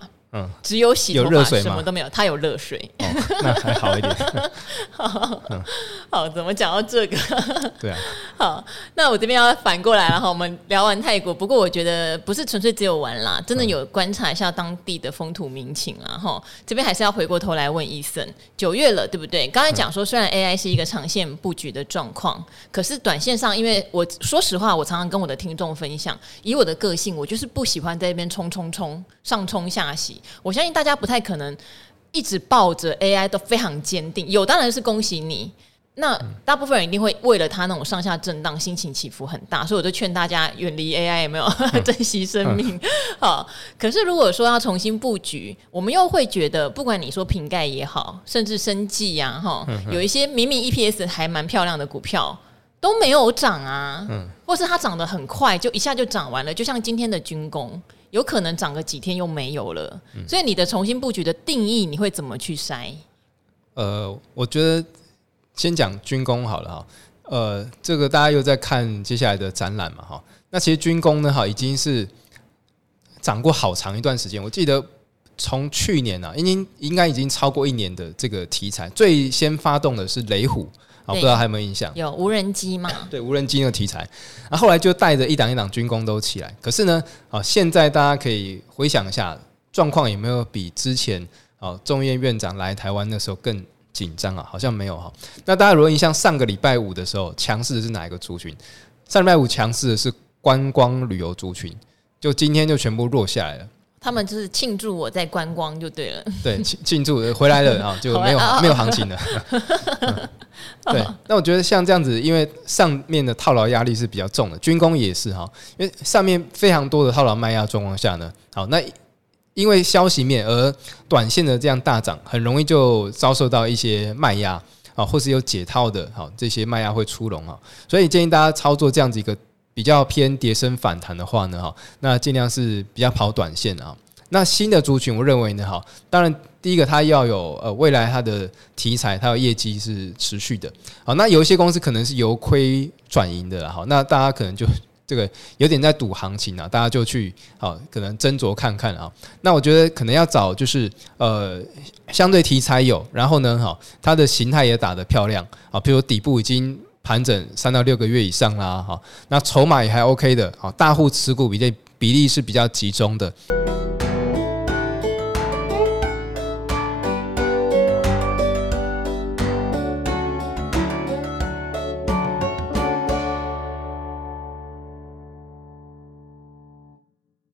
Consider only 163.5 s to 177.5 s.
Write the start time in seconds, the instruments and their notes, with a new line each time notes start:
Already playing: upright bass E1, steel-string acoustic guitar E3 G3 B3 F#4, reed electric piano G3 B3 E4 F#5, nylon-string guitar B4, mandolin F#5
163.66 reed electric piano G3 B3 E4 F#4 B4, mandolin E5, tambourine
164.00 upright bass F#1, steel-string acoustic guitar E2 B2 E3 G3 B3 F#4, kick, clap
164.33 upright bass A1, steel-string acoustic guitar A3 D4 E4, reed electric piano D4 E4 A4, nylon-string guitar E4, tambourine
164.67 steel-string acoustic guitar A2 D3 A3 D4 E4, nylon-string guitar G4, mandolin F#5, kick
165.01 steel-string acoustic guitar A3 D4 E4, nylon-string guitar A4, tambourine
165.18 upright bass A1, mandolin E5
165.35 upright bass A1, steel-string acoustic guitar A2 D3 A3 D4 E4, kick, clap
165.52 mandolin D5
165.69 steel-string acoustic guitar A3 D4 E4, nylon-string guitar A4, tambourine
165.86 mandolin E5
166.02 steel-string acoustic guitar D3 A3 D4 E4, mandolin F#5, kick
166.35 reed electric piano D4 E4 A4, mandolin E5, tambourine
166.69 upright bass A1, steel-string acoustic guitar A2 D3 A3 D4 E4, mandolin D5, kick, clap
167.02 upright bass G1, steel-string acoustic guitar G3 B3 D4 G4, reed electric piano D4 G4 B4, nylon-string guitar G4, mandolin B4, tambourine
167.37 steel-string acoustic guitar G2 D3 G3 B3 D4 G4, nylon-string guitar B4, mandolin F#5, kick
167.70 steel-string acoustic guitar G3 B3 D4 G4, nylon-string guitar C#5, tambourine
167.87 upright bass G1, mandolin E5
168.04 upright bass G1, steel-string acoustic guitar G2 D3 G3 B3 D4 G4, kick, clap
168.21 mandolin D5
168.38 steel-string acoustic guitar G3 B3 D4 G4, nylon-string guitar D5, tambourine
168.55 mandolin E5
168.71 steel-string acoustic guitar G3 B3 D4 G4, mandolin F#5, kick
169.05 reed electric piano D4 G4 B4, mandolin E5, tambourine
169.39 upright bass G1, steel-string acoustic guitar G2 D3 G3 B3 D4 G4, kick, clap
169.72 upright bass D2, steel-string acoustic guitar A3 F#4, reed electric piano D4 F#4 A4 C#5 F#5, nylon-string guitar D4, tambourine
170.05 steel-string acoustic guitar D3 F#3 A3 C#4 F#4, nylon-string guitar F#4, mandolin F#5, kick
170.39 steel-string acoustic guitar A3 C#4 F#4, tambourine
170.56 upright bass D2, mandolin E5
170.73 upright bass D2, steel-string acoustic guitar D3 F#3 A3 C#4 F#4, nylon-string guitar E4, kick, clap
170.90 mandolin D5
171.06 steel-string acoustic guitar A3 F#4, nylon-string guitar D4, tambourine
171.24 mandolin E5
171.40 steel-string acoustic guitar F#3 A3 F#4, mandolin F#5, kick
171.73 reed electric piano D4 F#4 A4 C#5 E5, mandolin E5, tambourine
171.94 nylon-string guitar C#4
172.07 upright bass D2, steel-string acoustic guitar D3 F#3 A3 F#4, mandolin D5, kick, snare
172.25 high tom
172.41 upright bass A1, steel-string acoustic guitar A3 C#4 F#4, mandolin C#5, mid tom
172.58 floor tom
172.71 steel-string acoustic guitar D3, reed electric piano D4 A4
172.75 upright bass D2, steel-string acoustic guitar A3 C#4 F#4, nylon-string guitar D4, reed electric piano C#5 F#5, mandolin D5, kick, snare
173.04 steel-string acoustic guitar D3, reed electric piano D4 A4
173.09 upright bass D2, steel-string acoustic guitar A3, nylon-string guitar D4, reed electric piano C#5 F#5, mandolin D5, kick, crash
173.13 steel-string acoustic guitar F#4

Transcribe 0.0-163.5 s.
嗯，只有洗头发，什么都没有。他有热水，哦，那还好一点。好， 嗯、好，怎么讲到这个？对啊。好，那我这边要反过来了哈。我们聊完泰国，不过我觉得不是纯粹只有玩啦，真的有观察一下当地的风土民情啊哈。这边还是要回过头来问医生，九月了，对不对？刚才讲说，虽然 AI 是一个长线布局的状况，可是短线上，因为我说实话，我常常跟我的听众分享，以我的个性，我就是不喜欢在那边冲冲冲，上冲下洗。我相信大家不太可能 一直抱着 AI 都非常坚定，有当然是恭喜你。那大部分人一定会为了它那种上下震荡，心情起伏很大，所以我就劝大家远离 AI，有没有？珍惜生命。好，可是如果说要重新布局，我们又会觉得，不管你说瓶盖也好，甚至生计呀，哈，有一些明明 EPS 还蛮漂亮的股票 都没有涨啊，或是它涨得很快，就一下就涨完了，就像今天的军工。有可能涨个几天又没有了，所以你的重新布局的定义，你会怎么去筛？呃，我觉得先讲军工好了哈。呃，这个大家又在看接下来的展览嘛哈。那其实军工呢哈，已经是涨过好长一段时间。我记得从去年啊，已经应该已经超过一年的这个题材，最先发动的是雷虎。好，不知道还有没有印象？有无人机嘛？对，无人机那个题材，然后后来就带着一档一档军工都起来。可是呢，啊，现在大家可以回想一下，状况有没有比之前哦众院院长来台湾那时候更紧张啊，好像没有哈。那大家如果印象上个礼拜五的时候，强势的是哪一个族群？上礼拜五强势的是观光旅游族群，就今天就全部弱下来了。他们就是庆祝我在观光就对了，对，庆庆祝回来了 啊，就没有没有行情了。对，那我觉得像这样子，因为上面的套牢压力是比较重的，军工也是哈，因为上面非常多的套牢卖压状况下呢，好，那因为消息面而短线的这样大涨，很容易就遭受到一些卖压啊，或是有解套的，好，这些卖压会出笼啊，所以建议大家操作这样子一个。比较偏跌升反弹的话呢，哈，那尽量是比较跑短线啊。那新的族群，我认为呢，哈，当然第一个它要有呃未来它的题材，它的业绩是持续的。好，那有一些公司可能是由亏转盈的，哈，那大家可能就这个有点在赌行情啊，大家就去好可能斟酌看看啊。那我觉得可能要找就是呃相对题材有，然后呢，哈，它的形态也打得漂亮啊，比如底部已经。盘整三到六个月以上啦，哈，那筹码也还 OK 的，啊，大户持股比例比例是比较集中的，